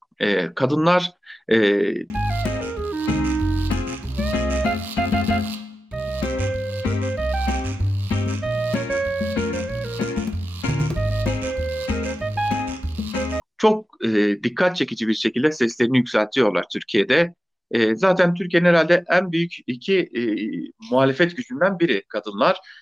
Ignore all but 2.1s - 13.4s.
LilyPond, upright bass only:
\new Staff \with { instrumentName = "Upright bass" } { \clef bass \time 4/4 \key c \phrygian \tempo 4 = 191 aes,,4. ees,8 ees,4 c,4 | f,,4. c,8 c,4 c,4 | f,8 r8 f,8 f,8 f,8 r4. | c,4. g,8 g,4 g,4 |
c,4. g,8 g,4 g,4 | bes,,4. f,8 f,4 f,4 | bes,,4. f,8 f,4 bes,,4 | aes,,4. ees,8 ees,4 ees,4 |
aes,,4. ees,8 ees,4 ees,4 | }